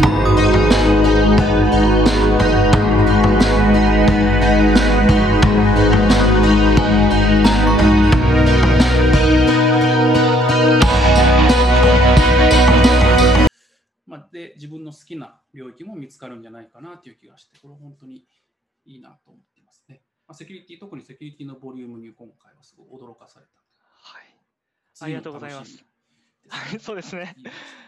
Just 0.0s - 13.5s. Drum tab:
CC |----------------|----------------|----------------|----------------|
TB |----------------|----------------|----------------|----------------|
SD |----o-------o---|----o-------o---|----o-------o---|----o-----------|
FT |o--o----o-----o-|o--o----o-----o-|o--o----o-----o-|o--o------------|
BD |o-------o-------|o-------o-----o-|o-------o-------|o-----o---------|

CC |x---------------|
TB |x-x-x---x-x-x-x-|
SD |----o-------o---|
FT |o-----o----o-o-o|
BD |o-------o-------|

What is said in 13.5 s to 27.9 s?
まあ、で自分の好きな領域も見つかるんじゃないかなという気がして、これ本当にいいなと思っていますね。まあ、セキュリティ、特にセキュリティのボリュームに今回はすごい驚かされた。はい。ありがとうございます。はい、 そうですね。